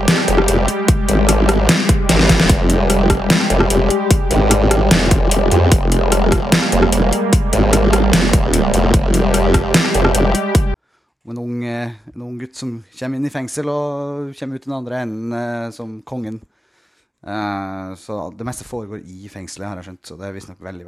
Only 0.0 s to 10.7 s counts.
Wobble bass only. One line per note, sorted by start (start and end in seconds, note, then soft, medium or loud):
0.28 0.47 F1 medium
0.48 0.67 F1 medium
1.09 1.67 G#1 loud
2.09 2.38 G#1 loud
2.40 2.48 D#1 loud
2.49 3.28 F1 loud
3.50 3.69 F1 loud
3.70 3.89 F1 loud
4.31 4.90 G#1 loud
4.91 5.50 F1 loud
5.51 5.70 F2 loud
5.72 6.51 F1 loud
6.72 6.91 F1 loud
6.92 7.11 F1 loud
7.53 8.12 G#1 medium
8.13 8.32 F1 loud
8.33 8.72 D#1 loud
8.74 8.92 F1 loud
8.94 9.73 F1 loud
9.94 10.13 F1 medium
10.15 10.33 F1 medium